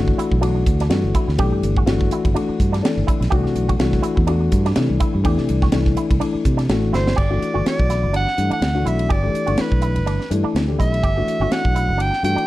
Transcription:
Already playing: fingered electric bass G1, grand piano E3 A3 D4 F#4
0.08 kick
0.18 clean electric guitar E4, hi-hat pedal, ride
0.32 fingered electric bass B1, kick
0.41 grand piano E3 A3 D4 F#4, clean electric guitar D4, ride
0.66 fingered electric bass D2, kick, hi-hat pedal, ride
0.80 clean electric guitar D4, snare, ride
0.89 fingered electric bass G2, grand piano E3 A3 D4 F#4, snare, ride
1.04 fingered electric bass G1
1.15 clean electric guitar E4, kick, hi-hat pedal, ride
1.28 fingered electric bass D2, snare
1.38 fingered electric bass B1, grand piano E3 A3 D4 G4, clean electric guitar G4, kick, ride
1.52 fingered electric bass G2
1.63 fingered electric bass G1, hi-hat pedal, ride
1.77 clean electric guitar F#4, kick
1.86 fingered electric bass G1, grand piano E3 A3 D4 F#4, snare, ride
2.01 kick
2.11 clean electric guitar E4, hi-hat pedal, ride
2.25 fingered electric bass G1, kick, ride
2.34 grand piano E3 A3 D4 F#4, clean electric guitar D4, ride
2.49 muted fingered electric bass stroke
2.60 fingered electric bass G2, kick, hi-hat pedal, ride
2.72 clean electric guitar D4, snare, ride
2.82 grand piano E3 A3 D4 A4 D5, snare, ride
2.97 fingered electric bass G1
3.07 clean electric guitar E4, kick, hi-hat pedal, ride
3.21 fingered electric bass B1, snare, ride
3.30 fingered electric bass C2, grand piano E3 A3 D4 F#4, clean electric guitar G4, kick, ride
3.45 fingered electric bass C3, snare
3.55 fingered electric bass B1, hi-hat pedal, ride
3.68 clean electric guitar F#4, kick, ride
3.79 fingered electric bass C2, grand piano E3 A3 D4 F#4, snare, ride
3.93 kick, snare
4.02 clean electric guitar E4, hi-hat pedal, ride
4.17 fingered electric bass E2, kick
4.27 grand piano E3 A3 D4 F#4, clean electric guitar D4, ride
4.52 fingered electric bass G2, kick, hi-hat pedal, ride
4.66 clean electric guitar D4, snare, ride
4.76 fingered electric bass C3, grand piano E3 A3 D4 E4, snare, ride
4.90 fingered electric bass C2
5.00 clean electric guitar E4, kick, hi-hat pedal, ride
5.15 fingered electric bass G2
5.24 fingered electric bass E2, grand piano E3 A3 D4 E4, clean electric guitar G4, kick, ride
5.38 fingered electric bass C3, snare
5.49 fingered electric bass C2, hi-hat pedal, ride
5.62 clean electric guitar F#4, kick, snare
5.72 fingered electric bass C2, grand piano E3 A3 D4 E4, snare, ride
5.86 kick, snare
5.97 clean electric guitar E4, hi-hat pedal, ride
6.10 fingered electric bass C2, kick, ride
6.20 grand piano E3 A3 D4 E4, clean electric guitar D4, ride
6.35 muted fingered electric bass stroke
6.45 fingered electric bass C3, kick, hi-hat pedal, ride
6.57 clean electric guitar D4, snare, ride
6.69 fingered electric bass A1, grand piano E3 A3 D4 F#4, snare, ride
6.93 fingered electric bass G1, clean electric guitar E4, soprano saxophone C5, snare, hi-hat pedal
7.07 snare
7.16 fingered electric bass G1, clean electric guitar G4, soprano saxophone D5, kick, crash
7.30 grand piano E3 A3 D4 F#4
7.42 hi-hat pedal, ride
7.54 fingered electric bass G1, grand piano E3 A3 D4 F#4, clean electric guitar F#4
7.66 soprano saxophone D5, snare, ride
7.79 fingered electric bass B1, kick
7.89 clean electric guitar E4, snare, hi-hat pedal, ride
8.04 fingered electric bass G1
8.13 clean electric guitar D4, soprano saxophone F#5, ride
8.28 snare
8.37 fingered electric bass G2, grand piano E3 A3 D4 E4, hi-hat pedal, ride
8.50 clean electric guitar D4, soprano saxophone F#5, muted fingered electric bass stroke, ride
8.61 fingered electric bass D2, snare, ride
8.75 grand piano E3 A3 D4 F#4
8.85 fingered electric bass B1, clean electric guitar E4, soprano saxophone E5, hi-hat pedal, ride
8.99 ride
9.09 fingered electric bass G1, clean electric guitar G4, soprano saxophone D5, kick, ride
9.23 grand piano E3 A3 D4 G4
9.34 muted fingered electric bass stroke, hi-hat pedal, ride
9.46 fingered electric bass G1, grand piano E3 A3 D4 E4, clean electric guitar F#4, ride
9.58 soprano saxophone B4, muted fingered electric bass stroke, snare, ride
9.72 fingered electric bass B1, kick
9.82 clean electric guitar E4, hi-hat pedal, ride
9.96 fingered electric bass G1, ride
10.06 clean electric guitar D4, ride
10.21 snare
10.30 fingered electric bass G2, grand piano E3 A3 D4 E4, hi-hat pedal, ride
10.44 clean electric guitar D4, muted fingered electric bass stroke
10.55 fingered electric bass D2, snare, ride
10.68 grand piano E3 A3 D4 G4
10.79 fingered electric bass B1, clean electric guitar E4, soprano saxophone E5, kick, hi-hat pedal, ride
10.94 ride
11.03 fingered electric bass G1, clean electric guitar G4, kick, ride
11.17 grand piano E3 A3 D4 F#4
11.27 muted fingered electric bass stroke, hi-hat pedal, ride
11.40 fingered electric bass G1, grand piano E3 A3 D4 F#4, clean electric guitar F#4
11.52 soprano saxophone F#5, snare, ride
11.65 fingered electric bass B1, kick
11.75 clean electric guitar E4, hi-hat pedal, ride
11.88 fingered electric bass G1
11.98 clean electric guitar D4, soprano saxophone G5, ride
12.13 snare
12.23 fingered electric bass G2, grand piano E3 A3 D4 F#4, soprano saxophone G5, hi-hat pedal, ride
12.36 clean electric guitar D4, muted fingered electric bass stroke, ride

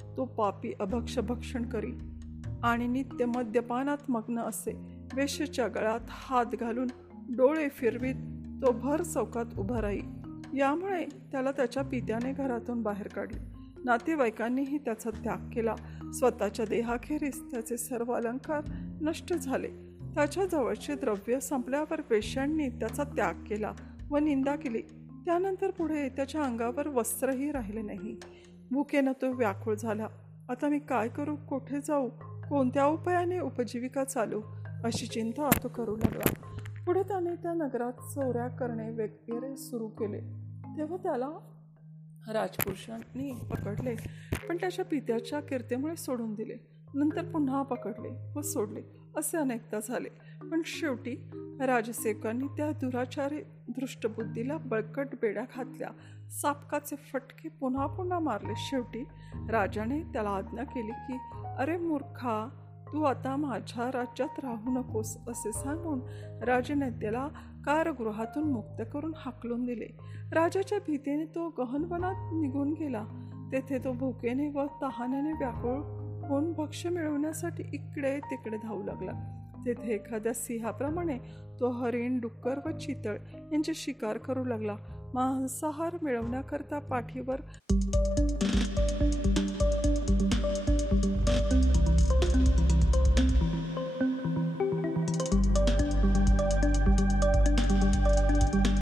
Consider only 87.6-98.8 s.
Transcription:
87.70 synth arpeggio sound G3, kick, closed hi-hat
87.81 closed hi-hat
87.93 synth arpeggio sound D5, kick, closed hi-hat
88.05 closed hi-hat
88.17 synth arpeggio sound D4, kick, closed hi-hat
88.29 closed hi-hat
88.41 synth arpeggio sound G3, snare, closed hi-hat
88.45 snare
88.49 snare
88.53 synth arpeggio sound G3, kick, snare, closed hi-hat
88.57 snare
88.61 snare, closed hi-hat
88.77 synth arpeggio sound D5, kick, closed hi-hat
88.89 closed hi-hat
89.00 synth arpeggio sound D4, kick
89.12 closed hi-hat
89.24 synth arpeggio sound G3, kick, closed hi-hat
89.36 synth arpeggio sound G3, snare, closed hi-hat
89.48 closed hi-hat
89.60 synth arpeggio sound D5, kick, closed hi-hat
89.72 closed hi-hat
89.84 synth arpeggio sound D4, kick, closed hi-hat
89.96 closed hi-hat
90.08 synth arpeggio sound G3, kick, closed hi-hat
90.20 synth arpeggio sound G3, closed hi-hat
90.31 kick, snare, closed hi-hat
90.44 synth arpeggio sound D5
90.55 closed hi-hat
90.67 synth arpeggio sound D4, kick, closed hi-hat
90.79 closed hi-hat
90.91 synth arpeggio sound G3, kick
91.03 synth arpeggio sound G3, closed hi-hat
91.15 kick
91.19 kick
91.23 kick, snare, closed hi-hat
91.27 synth arpeggio sound D5, kick, snare
91.31 kick, snare
91.34 kick, snare
91.36 kick, snare, closed hi-hat
91.51 sub bass C2, synth arpeggio sound C4, closed hi-hat
91.63 closed hi-hat
91.74 synth arpeggio sound E3, kick, closed hi-hat
91.86 synth arpeggio sound E3, closed hi-hat
91.98 kick, closed hi-hat
92.01 closed hi-hat
92.03 closed hi-hat
92.05 closed hi-hat
92.08 closed hi-hat
92.10 synth arpeggio sound C5, closed hi-hat
92.22 kick, snare, closed hi-hat
92.26 closed hi-hat
92.30 closed hi-hat
92.34 synth arpeggio sound C4, closed hi-hat
92.46 kick, closed hi-hat
92.58 synth arpeggio sound E3, closed hi-hat
92.70 synth arpeggio sound E3, closed hi-hat
92.81 kick, closed hi-hat
92.93 synth arpeggio sound C5, closed hi-hat
93.05 kick, closed hi-hat
93.17 synth arpeggio sound C4, snare, closed hi-hat
93.29 kick, closed hi-hat
93.41 synth arpeggio sound E3
93.53 synth arpeggio sound E3
93.77 synth arpeggio sound C5
94.01 synth arpeggio sound C4
94.25 synth arpeggio sound E3
94.36 synth arpeggio sound E3
94.60 synth arpeggio sound G4
94.72 synth arpeggio sound E3
94.84 synth arpeggio sound E4
94.96 synth arpeggio sound E3
95.08 synth arpeggio sound E3, closed hi-hat
95.14 closed hi-hat
95.20 synth arpeggio sound C5, closed hi-hat
95.26 closed hi-hat
95.32 sub bass G1, synth arpeggio sound G3, synth texture G5, closed hi-hat
95.44 closed hi-hat
95.55 synth arpeggio sound D5, closed hi-hat
95.67 snare, closed hi-hat
95.79 synth arpeggio sound D4, kick, closed hi-hat
95.91 closed hi-hat
96.03 synth arpeggio sound G3
96.15 synth arpeggio sound G3, closed hi-hat
96.27 kick, closed hi-hat
96.39 synth arpeggio sound D5, closed hi-hat
96.51 closed hi-hat
96.63 synth arpeggio sound D4, closed hi-hat
96.74 closed hi-hat
96.86 synth arpeggio sound G3, kick
96.98 synth arpeggio sound G3, closed hi-hat
97.10 closed hi-hat
97.22 synth arpeggio sound D5, closed hi-hat
97.34 kick, closed hi-hat
97.46 synth arpeggio sound D4, closed hi-hat
97.58 snare
97.64 closed hi-hat
97.70 synth arpeggio sound G3, closed hi-hat
97.81 synth arpeggio sound G3, closed hi-hat
97.93 kick, closed hi-hat
98.05 synth arpeggio sound D5, closed hi-hat
98.09 closed hi-hat
98.13 closed hi-hat
98.17 closed hi-hat
98.29 synth arpeggio sound D4, closed hi-hat
98.35 closed hi-hat
98.41 kick, closed hi-hat
98.47 closed hi-hat
98.53 synth arpeggio sound G3, closed hi-hat
98.65 synth arpeggio sound G3, snare, closed hi-hat
98.77 closed hi-hat

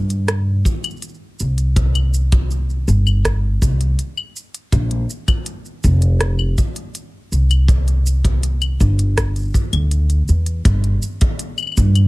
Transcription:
Already playing: upright bass G2
0.10 closed hi-hat, shaker
0.28 cross-stick, closed hi-hat, shaker
0.65 kick, shaker
0.84 closed hi-hat, claves, shaker
0.90 shaker
0.97 shaker
1.02 closed hi-hat, shaker
1.09 shaker
1.14 shaker
1.39 upright bass C2, shaker
1.58 closed hi-hat, shaker
1.76 kick, closed hi-hat, shaker
1.95 closed hi-hat, claves
2.14 shaker
2.32 kick, closed hi-hat, shaker
2.51 shaker
2.70 shaker
2.88 upright bass G1, shaker
3.07 claves, shaker
3.25 kick, cross-stick, closed hi-hat, shaker
3.62 upright bass C2, kick, shaker
3.81 closed hi-hat, shaker
3.99 closed hi-hat, shaker
4.17 claves
4.36 shaker
4.54 closed hi-hat, shaker
4.72 upright bass A#1, kick, closed hi-hat, shaker
4.91 closed hi-hat
5.10 shaker
5.28 kick, closed hi-hat, claves, shaker
5.46 closed hi-hat, shaker
5.65 shaker
5.84 upright bass F1, kick, shaker
6.02 closed hi-hat, shaker
6.21 cross-stick, closed hi-hat, shaker
6.39 claves
6.58 kick, shaker
6.76 closed hi-hat, shaker
6.95 closed hi-hat, shaker
7.32 upright bass C2, shaker
7.51 closed hi-hat, claves, shaker
7.68 kick, closed hi-hat, shaker
7.88 closed hi-hat, shaker
8.06 shaker
8.25 kick, closed hi-hat, shaker
8.43 closed hi-hat, shaker
8.62 closed hi-hat, claves, shaker
8.80 upright bass G1, kick, shaker
8.99 closed hi-hat, shaker
9.18 kick, cross-stick, closed hi-hat, shaker
9.36 closed hi-hat, shaker
9.38 shaker
9.40 shaker
9.42 shaker
9.45 shaker
9.47 shaker
9.50 shaker
9.52 kick, shaker
9.55 shaker
9.73 upright bass D2, closed hi-hat, claves, shaker
9.91 closed hi-hat, shaker
10.10 closed hi-hat, shaker
10.28 upright bass E2, shaker
10.46 closed hi-hat, shaker
10.65 upright bass G1, kick, closed hi-hat, shaker
10.84 closed hi-hat
11.02 shaker
11.21 kick, closed hi-hat, shaker
11.39 closed hi-hat, shaker
11.58 claves, shaker
11.63 claves
11.67 claves
11.72 claves
11.77 upright bass G2, kick, shaker
11.95 closed hi-hat, claves, shaker

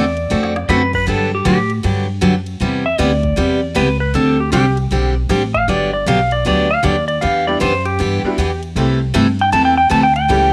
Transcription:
Already playing: upright bass E2, electric slide guitar D5
0.17 ride
0.30 upright bass F2, steel-string acoustic guitar D3 A3 C4 F#4 A4
0.43 snare
0.56 snare
0.69 upright bass F#2, steel-string acoustic guitar D3 A3 C4 F#4 A4, electric slide guitar B4, snare, hi-hat pedal
0.93 electric slide guitar B4, kick, crash
1.07 upright bass G2, steel-string acoustic guitar D3 F#3 B3 D4 G4, electric slide guitar A4
1.35 electric slide guitar G4
1.45 upright bass A2, steel-string acoustic guitar D3 F#3 B3 D4 G4, electric slide guitar G4, hi-hat pedal, ride
1.70 ride
1.83 upright bass G2, steel-string acoustic guitar D3 F#3 B3 D4 G4, ride
2.21 upright bass F#2, steel-string acoustic guitar D3 F#3 B3 D4 G4, hi-hat pedal, ride
2.46 ride
2.60 upright bass E2, steel-string acoustic guitar C3 G3 B3 E4 G4, ride
2.86 electric slide guitar E5
2.98 upright bass D2, steel-string acoustic guitar C3 G3 B3 E4 G4, electric slide guitar D5, hi-hat pedal, ride
3.23 kick, ride
3.36 upright bass E2, steel-string acoustic guitar C3 G3 B3 E4 G4, ride
3.75 upright bass C#2, steel-string acoustic guitar C3 G3 B3 E4 G4, electric slide guitar B4, hi-hat pedal, ride
4.00 electric slide guitar B4
4.14 upright bass D2, steel-string acoustic guitar D3 G3 C4 D4 G4, electric slide guitar A4, ride
4.40 electric slide guitar G4
4.52 upright bass C2, steel-string acoustic guitar D3 G3 C4 D4 G4, electric slide guitar G4, hi-hat pedal, ride
4.77 ride
4.91 upright bass B1, steel-string acoustic guitar D3 G3 C4 D4 G4, ride
5.29 upright bass A1, steel-string acoustic guitar D3 G3 C4 D4 G4, snare, hi-hat pedal, ride
5.54 electric slide guitar F5, kick, ride
5.68 upright bass G1, steel-string acoustic guitar D3 F#3 B3 D4 G4, electric slide guitar D5, ride
5.93 electric slide guitar D5
6.06 upright bass B1, steel-string acoustic guitar D3 F#3 B3 D4 G4, electric slide guitar F5, hi-hat pedal, ride
6.31 electric slide guitar D5, ride
6.45 upright bass D2, steel-string acoustic guitar D3 F#3 B3 D4 G4, electric slide guitar D5, ride
6.71 electric slide guitar F5
6.83 upright bass D#2, steel-string acoustic guitar D3 F#3 B3 D4 G4, electric slide guitar D5, hi-hat pedal, ride
7.08 electric slide guitar D5, ride
7.21 upright bass E2, steel-string acoustic guitar E3 B3 D4 G4, electric slide guitar F5, ride
7.47 honky-tonk piano G3 B3 D4 E4 G4, electric slide guitar D5
7.60 upright bass F#2, steel-string acoustic guitar E3 B3 D4 G4, electric slide guitar C5, hi-hat pedal, ride
7.85 electric slide guitar G4, ride
7.99 upright bass G2, steel-string acoustic guitar E3 B3 D4 G4, ride
8.23 honky-tonk piano G3 B3 D4 E4 F#4, muted upright bass stroke
8.38 upright bass E2, steel-string acoustic guitar E3 B3 D4 G4, hi-hat pedal, ride
8.63 ride
8.76 upright bass C2, steel-string acoustic guitar C3 E3 A3 E4 A4, honky-tonk piano G3 A3 C4 E4 G4, ride
9.14 upright bass G2, steel-string acoustic guitar C3 E3 A3 E4 A4, hi-hat pedal, ride
9.39 electric slide guitar G5, ride
9.52 upright bass E2, steel-string acoustic guitar C3 E3 A3 E4 A4, electric slide guitar A5, ride
9.65 electric slide guitar G5
9.78 electric slide guitar G5
9.90 upright bass D2, steel-string acoustic guitar C3 E3 A3 E4 A4, electric slide guitar A5, hi-hat pedal, ride
10.03 electric slide guitar G5
10.16 electric slide guitar G5, ride
10.28 upright bass C#2, steel-string acoustic guitar C#3 E3 A3 C#4 G4, honky-tonk piano G3 A3 C#4 E4 G4, ride

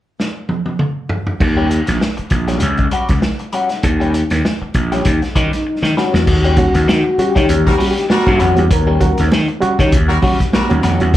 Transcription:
0.20 snare
0.49 high tom
0.66 high tom
0.79 mid tom
1.09 floor tom
1.27 floor tom
1.40 slap bass D#2, muted clean electric guitar stroke, kick, crash
1.57 clean electric guitar G3 C#4 G4
1.70 muted clean electric guitar stroke, closed hi-hat
1.86 slap bass A#1, muted clean electric guitar stroke, snare, closed hi-hat
2.00 muted clean electric guitar stroke, snare
2.17 muted clean electric guitar stroke, muted slap bass stroke, closed hi-hat
2.30 slap bass A#1, kick, closed hi-hat
2.48 clean electric guitar G3 C#4 G4, snare, closed hi-hat
2.60 slap bass C#2, closed hi-hat
2.77 muted clean electric guitar stroke, kick, closed hi-hat
2.91 clean electric guitar G3 C#4 F#4, closed hi-hat
3.09 slap bass C#2, muted clean electric guitar stroke, kick, snare, closed hi-hat
3.22 muted clean electric guitar stroke, snare
3.39 muted clean electric guitar stroke, closed hi-hat
3.52 clean electric guitar G3 C#4 F#4, closed hi-hat
3.69 muted clean electric guitar stroke, snare, closed hi-hat
3.83 slap bass D#2, muted clean electric guitar stroke, kick, closed hi-hat
4.00 clean electric guitar G3 C#4 G4, closed hi-hat
4.14 muted clean electric guitar stroke, closed hi-hat
4.30 slap bass D#2, muted clean electric guitar stroke, snare, closed hi-hat
4.45 muted clean electric guitar stroke, snare
4.62 muted slap bass stroke, muted clean electric guitar stroke
4.74 slap bass A#1, kick, closed hi-hat
4.92 clean electric guitar G3 C#4 G4, snare, closed hi-hat
5.05 slap bass D#2, kick, closed hi-hat
5.22 muted clean electric guitar stroke, snare, closed hi-hat
5.35 slap bass D#3, clean electric guitar G3 C#4 F#4, tonewheel organ D#4, kick, closed hi-hat
5.53 muted clean electric guitar stroke, snare, closed hi-hat
5.67 muted clean electric guitar stroke
5.83 slap bass D#3, muted clean electric guitar stroke, snare
5.97 clean electric guitar G3 C#4 F#4, tonewheel organ F#4, snare
6.14 slap bass E2, muted clean electric guitar stroke, snare
6.27 slap bass D#2, reed electric piano D#3, muted clean electric guitar stroke, kick, crash, muted conga
6.44 clean electric guitar G3 C#4 G4, closed hi-hat
6.57 reed electric piano G3 C#4 F#4, muted clean electric guitar stroke, kick, closed hi-hat, muted conga
6.74 slap bass D#2, reed electric piano C#4 F#4, muted clean electric guitar stroke, snare, closed hi-hat
6.87 slap bass D#3, muted clean electric guitar stroke, snare, high conga
7.04 muted clean electric guitar stroke
7.18 reed electric piano G3 C#4 F#4, tonewheel organ G4, muted slap bass stroke, closed hi-hat
7.35 slap bass D#3, clean electric guitar G3 C#4 G4, kick, snare, closed hi-hat
7.49 slap bass D#2, reed electric piano C#4 F#4, closed hi-hat, muted conga, low conga
7.65 reed electric piano D#3, horn section G3 F#4 A#4, muted clean electric guitar stroke, kick, snare, closed hi-hat
7.78 clean electric guitar G3 C#4 F#4, reed electric piano G3 C#4 F#4, open hi-hat, muted conga
7.91 tonewheel organ G4
7.96 muted clean electric guitar stroke, snare, closed hi-hat
8.09 horn section G3 F#4 A#4, tonewheel organ F#4, muted clean electric guitar stroke, snare, high conga
8.26 slap bass G2, reed electric piano G3 C#4 F#4, muted clean electric guitar stroke, kick, closed hi-hat, high conga
8.39 slap bass F2, reed electric piano D#3, clean electric guitar G3 C#4 F#4, closed hi-hat
8.56 slap bass E2, reed electric piano G3 C#4 F#4, tonewheel organ G4, muted clean electric guitar stroke, closed hi-hat, high conga
8.70 slap bass D#2, reed electric piano D#3, tonewheel organ A#4, muted clean electric guitar stroke, kick, closed hi-hat, muted conga
8.87 clean electric guitar G3 C#4 G4
9.00 reed electric piano G3 C#4 F#4, muted clean electric guitar stroke, kick, closed hi-hat, muted conga
9.18 slap bass D#2, reed electric piano C#4 F#4, muted clean electric guitar stroke, snare, closed hi-hat
9.32 slap bass D#3, muted clean electric guitar stroke, snare, high conga
9.48 muted clean electric guitar stroke, closed hi-hat
9.61 reed electric piano G3 C#4 F#4, muted slap bass stroke, closed hi-hat
9.79 slap bass D#3, clean electric guitar G3 C#4 G4, kick, snare, closed hi-hat
9.91 slap bass D#2, reed electric piano C#4 F#4, kick, closed hi-hat, muted conga
10.08 reed electric piano D#3, horn section G3 F#4 A#4, muted clean electric guitar stroke, closed hi-hat
10.22 reed electric piano G3 C#4 F#4, clean electric guitar G3 C#4 F#4, kick, open hi-hat, muted conga, low conga
10.40 muted clean electric guitar stroke, kick, snare, closed hi-hat
10.53 horn section G3 F#4 A#4, muted clean electric guitar stroke, snare, high conga
10.69 slap bass D#2, reed electric piano G3 C#4 F#4, muted clean electric guitar stroke, closed hi-hat, high conga
10.83 slap bass F2, reed electric piano D#3, clean electric guitar G3 C#4 F#4, snare, closed hi-hat
11.00 slap bass E2, reed electric piano G3 C#4 F#4, muted clean electric guitar stroke, closed hi-hat, high conga
11.14 muted clean electric guitar stroke, kick

